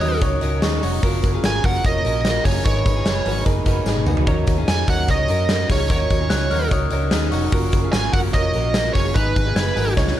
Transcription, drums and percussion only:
0.01 hi-hat pedal, open hi-hat, tambourine
0.21 kick, hi-hat pedal, open hi-hat, tambourine
0.41 hi-hat pedal, open hi-hat
0.62 snare, hi-hat pedal, open hi-hat, tambourine
0.83 hi-hat pedal, open hi-hat, tambourine
1.03 kick, hi-hat pedal, open hi-hat
1.22 kick, hi-hat pedal, open hi-hat, tambourine
1.44 snare, hi-hat pedal, open hi-hat, tambourine
1.64 kick, hi-hat pedal, open hi-hat, tambourine
1.84 kick, hi-hat pedal, open hi-hat, tambourine
2.05 hi-hat pedal, open hi-hat
2.25 snare, hi-hat pedal, open hi-hat, tambourine
2.45 kick, hi-hat pedal, open hi-hat, tambourine
2.66 kick, hi-hat pedal, open hi-hat
2.86 kick, hi-hat pedal, open hi-hat, tambourine
3.06 snare, hi-hat pedal, open hi-hat, tambourine
3.26 hi-hat pedal, open hi-hat, tambourine
3.46 kick, hi-hat pedal, open hi-hat, tambourine
3.66 kick, hi-hat pedal, open hi-hat, tambourine
3.86 snare, tambourine
3.96 high tom
4.06 mid tom, tambourine
4.17 floor tom
4.27 kick, hi-hat pedal, open hi-hat
4.47 kick, hi-hat pedal, open hi-hat, tambourine
4.68 snare, hi-hat pedal, open hi-hat, tambourine
4.88 kick, hi-hat pedal, open hi-hat, tambourine
5.08 kick, hi-hat pedal, open hi-hat, tambourine
5.28 hi-hat pedal, open hi-hat, tambourine
5.49 snare, hi-hat pedal, open hi-hat, tambourine
5.70 kick, hi-hat pedal, open hi-hat, tambourine
5.90 kick, hi-hat pedal, open hi-hat, tambourine
6.10 kick, hi-hat pedal, open hi-hat, tambourine
6.30 snare, hi-hat pedal, open hi-hat, tambourine
6.51 hi-hat pedal, open hi-hat, tambourine
6.71 kick, hi-hat pedal, open hi-hat, tambourine
6.91 hi-hat pedal, open hi-hat, tambourine
7.11 snare, hi-hat pedal, open hi-hat, tambourine
7.32 hi-hat pedal, open hi-hat, tambourine
7.52 kick, hi-hat pedal, open hi-hat, tambourine
7.72 kick, hi-hat pedal, open hi-hat, tambourine
7.93 snare, hi-hat pedal, open hi-hat, tambourine
8.13 kick, hi-hat pedal, open hi-hat, tambourine
8.33 kick, hi-hat pedal, open hi-hat, tambourine
8.54 hi-hat pedal, open hi-hat, tambourine
8.74 snare, hi-hat pedal, open hi-hat, tambourine
8.95 kick, hi-hat pedal, open hi-hat, tambourine
9.15 kick, hi-hat pedal, open hi-hat, tambourine
9.36 kick, hi-hat pedal, open hi-hat, tambourine
9.56 snare, hi-hat pedal, open hi-hat, tambourine
9.77 hi-hat pedal, open hi-hat, tambourine
9.97 kick, snare, tambourine
10.07 snare

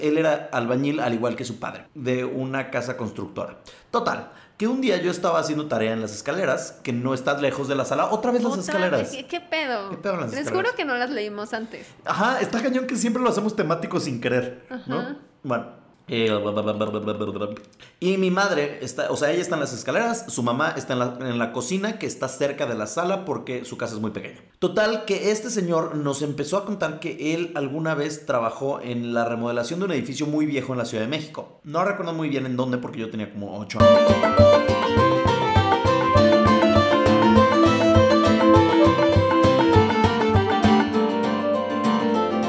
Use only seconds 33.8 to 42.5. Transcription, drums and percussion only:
33.96 bodhran
34.10 bodhran
34.25 bodhran
34.32 bodhran
34.39 bodhran
34.55 bodhran
34.68 bodhran
34.83 bodhran
34.90 bodhran
34.96 bodhran
35.25 bodhran
35.49 bodhran
35.56 bodhran
35.72 bodhran
35.85 bodhran
36.01 bodhran
36.08 bodhran
36.15 bodhran
36.32 bodhran
36.45 bodhran
36.62 bodhran
36.69 bodhran
36.76 bodhran
36.93 bodhran
37.06 bodhran
37.22 bodhran
37.30 bodhran
37.36 bodhran
37.52 bodhran
37.66 bodhran
37.81 bodhran
37.89 bodhran
37.96 bodhran
38.12 bodhran
38.27 bodhran
38.41 bodhran
38.49 bodhran
38.56 bodhran
38.73 bodhran
38.86 bodhran
39.03 bodhran
39.09 bodhran
39.16 bodhran
39.31 bodhran
39.44 bodhran
39.61 bodhran
39.68 bodhran
39.76 bodhran
39.90 bodhran
40.04 bodhran
40.21 bodhran
40.29 bodhran
40.35 bodhran
40.50 bodhran
40.64 bodhran
40.80 bodhran
40.87 bodhran

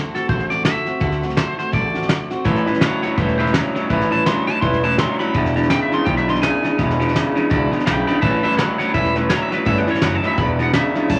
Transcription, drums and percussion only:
0.15 snare
0.29 kick, snare
0.40 snare
0.51 snare
0.65 snare, hi-hat pedal
0.86 snare
1.01 kick, snare
1.12 snare
1.23 snare
1.30 snare
1.37 snare, hi-hat pedal
1.59 snare
1.73 kick, snare
1.95 snare
2.02 snare
2.09 snare, hi-hat pedal
2.31 snare
2.45 kick, snare
2.56 snare
2.67 snare
2.74 snare
2.81 snare, hi-hat pedal
3.03 snare
3.18 kick, snare
3.29 snare
3.39 snare
3.47 snare
3.54 snare, hi-hat pedal
3.76 snare
3.90 kick, snare
4.01 snare
4.12 snare
4.26 snare, hi-hat pedal
4.48 snare
4.62 kick, snare
4.73 snare
4.84 snare
4.91 snare
4.98 snare, hi-hat pedal
5.20 snare
5.35 kick, snare
5.46 snare
5.56 snare
5.63 snare
5.70 snare, hi-hat pedal
5.92 snare
6.06 kick, snare
6.17 snare
6.29 snare
6.36 snare
6.43 snare, hi-hat pedal
6.64 snare
6.79 kick, snare
6.90 snare
7.01 snare
7.09 snare
7.16 snare, hi-hat pedal
7.37 snare
7.51 kick, snare
7.73 snare
7.80 snare
7.87 snare, hi-hat pedal
8.09 snare
8.23 kick, snare
8.44 snare
8.52 snare
8.59 snare, hi-hat pedal
8.80 snare
8.94 kick, snare
9.05 snare
9.15 snare
9.30 snare, hi-hat pedal
9.52 snare
9.66 kick, snare
9.77 snare
9.87 snare
9.95 snare
10.02 snare, hi-hat pedal
10.23 snare
10.38 kick, snare
10.59 snare
10.73 snare, hi-hat pedal
10.95 snare
11.09 kick, snare, crash

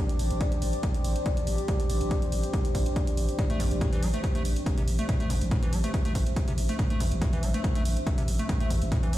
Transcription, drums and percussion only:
0.09 closed hi-hat
0.19 open hi-hat
0.31 closed hi-hat
0.41 kick, closed hi-hat
0.52 closed hi-hat
0.62 open hi-hat
0.73 closed hi-hat
0.83 kick, closed hi-hat
0.94 closed hi-hat
1.04 open hi-hat
1.16 closed hi-hat
1.26 kick, closed hi-hat
1.37 closed hi-hat
1.47 open hi-hat
1.58 closed hi-hat
1.68 kick, closed hi-hat
1.80 closed hi-hat
1.90 open hi-hat
2.01 closed hi-hat
2.11 kick, closed hi-hat
2.22 closed hi-hat
2.32 open hi-hat
2.44 closed hi-hat
2.53 kick, closed hi-hat
2.65 closed hi-hat
2.75 kick, open hi-hat
2.86 closed hi-hat
2.96 kick, closed hi-hat
3.07 closed hi-hat
3.17 open hi-hat
3.29 closed hi-hat
3.39 kick, closed hi-hat
3.50 closed hi-hat
3.60 open hi-hat
3.71 closed hi-hat
3.81 kick, closed hi-hat
3.93 closed hi-hat
4.03 open hi-hat
4.14 closed hi-hat
4.24 kick, closed hi-hat
4.35 closed hi-hat
4.45 open hi-hat
4.56 closed hi-hat
4.66 kick, closed hi-hat
4.78 closed hi-hat
4.88 open hi-hat
4.99 closed hi-hat
5.09 kick, closed hi-hat
5.20 closed hi-hat
5.30 open hi-hat
5.41 closed hi-hat
5.51 kick, closed hi-hat
5.63 closed hi-hat
5.73 open hi-hat
5.84 closed hi-hat
5.94 kick, closed hi-hat
6.05 closed hi-hat
6.15 kick, open hi-hat
6.26 closed hi-hat
6.36 kick, closed hi-hat
6.48 closed hi-hat
6.58 open hi-hat
6.69 closed hi-hat
6.79 kick, closed hi-hat
6.90 closed hi-hat
7.00 open hi-hat
7.12 closed hi-hat
7.22 kick, closed hi-hat
7.33 closed hi-hat
7.43 open hi-hat
7.54 closed hi-hat
7.64 kick, closed hi-hat
7.75 closed hi-hat
7.85 open hi-hat
7.97 closed hi-hat
8.07 kick, closed hi-hat
8.18 closed hi-hat
8.28 open hi-hat
8.39 closed hi-hat
8.49 kick, closed hi-hat
8.60 closed hi-hat
8.70 open hi-hat
8.82 closed hi-hat
8.92 kick, closed hi-hat
9.03 closed hi-hat
9.13 open hi-hat

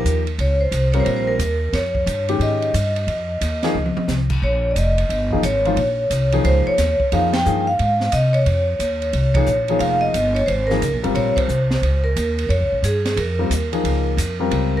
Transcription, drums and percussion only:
0.06 hi-hat pedal, ride
0.27 ride
0.39 ride
0.72 hi-hat pedal, ride
0.93 ride
1.06 ride
1.39 hi-hat pedal, ride
1.73 snare, ride
1.95 kick
2.07 hi-hat pedal, ride
2.28 ride
2.41 ride
2.62 ride
2.74 hi-hat pedal, ride
2.96 ride
3.08 ride
3.41 hi-hat pedal, ride
3.63 snare, ride
3.74 high tom
3.86 high tom
3.97 high tom
4.08 snare, hi-hat pedal
4.30 kick, crash
4.76 hi-hat pedal, ride
4.98 ride
5.10 ride
5.31 kick
5.43 hi-hat pedal, ride
5.65 ride
5.77 ride
6.11 hi-hat pedal, ride
6.32 ride
6.45 ride
6.78 snare, hi-hat pedal, ride
7.00 kick
7.12 ride
7.33 snare, ride
7.46 hi-hat pedal
7.79 ride
8.00 snare
8.12 hi-hat pedal, ride
8.34 ride
8.46 ride
8.80 hi-hat pedal, ride
9.02 ride
9.13 ride
9.35 kick, ride
9.46 hi-hat pedal
9.68 ride
9.80 ride
10.14 hi-hat pedal, ride
10.36 ride
10.48 ride
10.70 snare
10.82 hi-hat pedal, ride
11.04 ride
11.15 ride
11.37 kick, ride
11.49 hi-hat pedal
11.71 snare
11.83 ride
12.16 hi-hat pedal, ride
12.39 ride
12.50 ride
12.84 hi-hat pedal, ride
13.05 snare, ride
13.17 ride
13.51 hi-hat pedal, ride
13.73 ride
13.85 ride
14.18 hi-hat pedal, ride
14.51 ride

